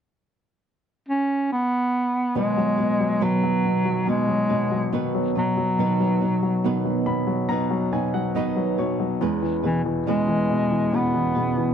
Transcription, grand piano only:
2.35 B2
2.57 F#3
2.79 B2
3.00 F#3
3.21 B2
3.43 F#3
3.65 B2
3.85 F#3
4.07 B2
4.28 F#3
4.50 B2
4.71 F#3
4.93 B2
5.15 F#3
5.36 B2
5.57 F#3
5.79 B2
6.00 F#3
6.21 B2
6.43 F#3
6.64 B2
6.85 F#3
7.06 B2 B5
7.27 F#3
7.49 B2 A#5
7.70 F#3
7.93 B2 G#5
8.14 F#3 F#5
8.35 B2 D#5
8.57 F#3
8.79 B2 C#5
9.00 F#3
9.21 E2
9.42 E3
9.64 B2
9.85 E3
10.07 B2
10.28 E3
10.50 B2
10.71 E3
10.92 B2
11.14 E3
11.35 B2
11.57 E3

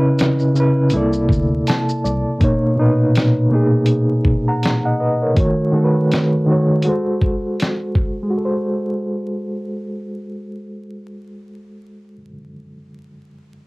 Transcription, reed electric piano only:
Already playing: C#3 C#4 E4 B4 D#5
0.54 C#3 C#4 E4
0.60 B4
0.91 C3 A#3 E4
0.95 A4 D5
1.68 A5
2.04 D5
2.39 B2 A#3 D#4
2.44 C#5
2.76 A#2 B2 D#4
2.81 B4
3.50 B2 A#3 D#4
3.55 G#4
4.48 F#5 A#5
4.85 D#5 F#5
5.00 B4 D#5
5.22 A#4 C#5
5.35 D#3 A3 F#4
5.40 C#5
5.72 D#3 A3 F#4
5.78 A4
5.84 B4
6.46 D#3 A3 F#4
6.52 C#5
6.83 G#3 F#4
6.87 A4 C5
8.22 G#3
8.30 F#4
8.38 A4
8.45 C5

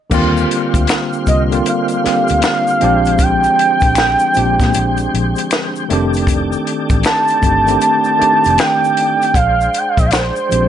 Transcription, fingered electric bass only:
0.12 D#2
0.75 D2
1.29 C2
2.06 muted fingered electric bass stroke
2.31 D2
2.83 A#1
3.83 A#1
4.37 A#1
4.61 A#2
4.76 A#1
5.14 A#1
5.91 F1
6.91 A1
7.44 G1
8.22 muted fingered electric bass stroke
8.46 F1
9.36 A#1
9.98 A#1
10.52 A#1

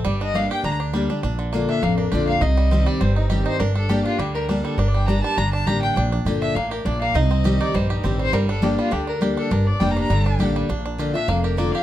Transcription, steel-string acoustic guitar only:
0.05 G2
0.34 G3 A#3 D4 G4
0.64 D3
0.93 G3 A#3 D4 G4
1.09 D4 G4
1.24 A#2
1.53 D3 A#3 D4 F4
1.83 F2
2.13 D3 A#3 D4 F4
2.42 C3
2.71 D#3 G3 C4 G4
3.01 G2
3.30 D#3 G3 C4 G4
3.60 G2
3.89 G3 A#3 D4 G4
4.19 D3
4.49 G3 A#3 D4 G4
4.79 G2
5.08 G3 A#3 D4 G4
5.38 D3
5.67 G3 A#3 D4 G4
5.97 A#2
6.26 D3 A#3 D4 F4
6.57 A2
6.86 A#2
7.16 C3
7.44 D#3 G3 C4 G4
7.75 G2
8.03 D#3 G3 C4 G4
8.33 G2
8.62 G3 A#3 D4 G4
8.91 D3
9.21 G3 A#3 D4 G4
9.51 G2
9.80 G3 A#3 D4 G4
10.10 D3
10.39 G3 A#3 D4 G4
10.70 A#2
10.98 D3 A#3 D4 F4
11.14 D4 F4
11.28 F2
11.57 D3 A#3 D4 F4
11.74 D4 F4

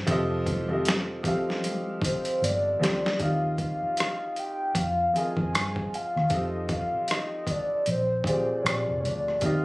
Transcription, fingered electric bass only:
0.08 F1
2.42 G1
2.81 D2
3.20 D#2
3.82 muted fingered electric bass stroke
4.75 F2
5.37 F2
5.54 G2
6.16 D#2
6.31 F2
6.94 muted fingered electric bass stroke
7.87 A#1
8.65 A#1
8.88 F1
9.04 D2
9.43 D#2

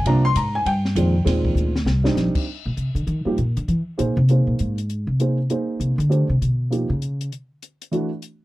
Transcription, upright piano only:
0.06 C3 F3 A#3 D4 A#5
0.25 C6
0.37 A#5
0.55 G#5
0.67 G5
0.96 A#2 D#3 G#3 C4
1.24 A#2 D#3 G#3 C4
2.04 G3 C4 D4 D#4
3.25 F3 A#3 D#4 G4
3.98 A#3 D#4 G#4 C5
4.29 A#3 D#4 G#4 C5
5.20 A#3 D#4 G#4 C5
5.50 A#3 D#4 G#4 C5
6.09 A3 D4 G4 C5
6.70 F3 A#3 D#4 G4
7.91 E3 A3 D4 F#4

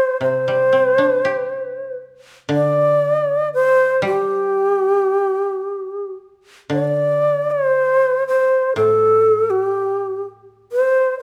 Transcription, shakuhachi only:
Already playing: C5
0.22 C5
2.54 D5
3.54 C5
4.07 G4
6.73 D5
7.51 C5
8.28 C5
8.76 A4
9.50 G4
10.72 C5

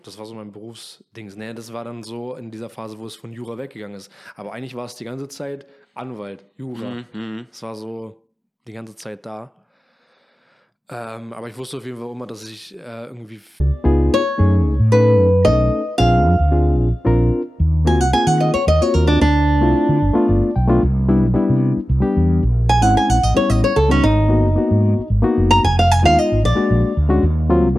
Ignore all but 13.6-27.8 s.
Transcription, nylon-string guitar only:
14.14 C#5
14.92 B4
15.45 D#5
15.98 F5
17.87 G#5
18.01 F#5
18.13 G#5
18.27 F#5
18.40 D#5
18.54 C#5
18.68 D#5
18.82 C#5
18.94 A#4
19.07 D4
19.21 D4
22.69 G#5
22.82 F#5
22.97 G#5
23.10 F#5
23.23 D#5
23.37 C#5
23.50 D#5
23.64 C#5
23.76 A4
23.91 C#4
24.04 D#4
25.51 A#5
25.64 G#5
25.79 F5
25.91 G#5
26.05 F5
26.19 D#5
26.45 D5

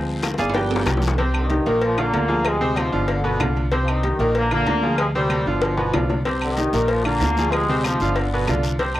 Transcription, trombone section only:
1.35 G2 D#3
1.83 A#2 F3
2.00 D3 A#3
2.47 C3 G#3
2.78 G#2 F3
3.09 F2 D3
3.82 F3
3.88 G2 D#3
4.36 D3 A#3
4.51 D3 A#3
4.99 C3 G#3
5.15 A#2 G3
5.48 B2 F3
6.42 G2 D#3
6.89 A#2 F3
7.04 D3 A#3
7.51 C3 G#3
7.83 G#2 F3
8.15 F2 D3
8.96 G2 D#3

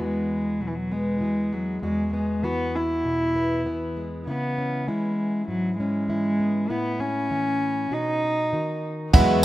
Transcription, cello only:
0.01 G#3
0.61 F#3
0.68 E3
0.75 F#3
0.92 G#3
1.54 F#3
1.83 G#3
2.14 G#3
2.44 B3
2.75 E4
4.28 B3
4.88 G#3
5.48 F#3
5.78 G#3
6.70 B3
7.01 C#4
7.93 D#4

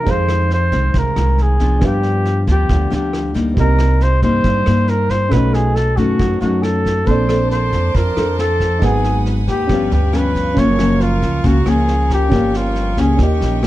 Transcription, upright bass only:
0.07 F2
0.72 C2
0.94 C2
1.16 C2
1.82 G2
2.47 D2
2.69 D2
2.92 D2
3.57 C2
4.22 G2
4.44 G2
4.67 G2
5.31 B1
5.97 F#2
6.19 F#2
6.41 F#2
7.07 A#1
7.73 F2
7.95 F2
8.17 F2
8.82 G#1
9.47 D#2
9.69 G1
9.91 D2
10.57 F#1
11.22 C#2
11.44 C#2
11.66 C#2
12.32 G1
12.97 C#2
13.19 D#2
13.41 A#1

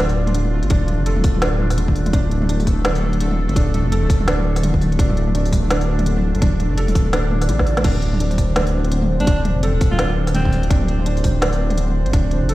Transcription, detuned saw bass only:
Already playing: D1
0.63 G1
0.70 D1
0.99 F1
1.17 D1
1.70 D#1
2.13 D1
3.49 G1
3.56 D1
3.85 F1
4.03 D1
4.99 D1
6.35 G1
6.42 D1
6.70 F1
6.88 D1
7.49 A1
7.85 D1
9.20 G1
9.27 D1
9.56 F1
9.74 D1
10.71 D1
12.06 G1
12.13 D1
12.42 F1

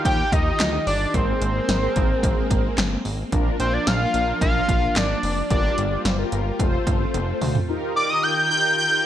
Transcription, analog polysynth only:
Already playing: D#4 F4 G4
1.14 C4 G#4 A#4
1.55 C4 G#4 A#4
1.82 C4 G#4 A#4
3.32 D4 F4 A#4
3.60 D4 F4 A#4
4.14 D4 F4 A#4
5.50 F4 G4 A#4
5.91 F4 G4 C5
6.19 F4 G4 A#4
6.60 F4 A4 C5
7.69 D#4 F4 G4 A#4
7.96 D#4 F4 G4 A#4
8.51 D#4 F4 G4 A#4

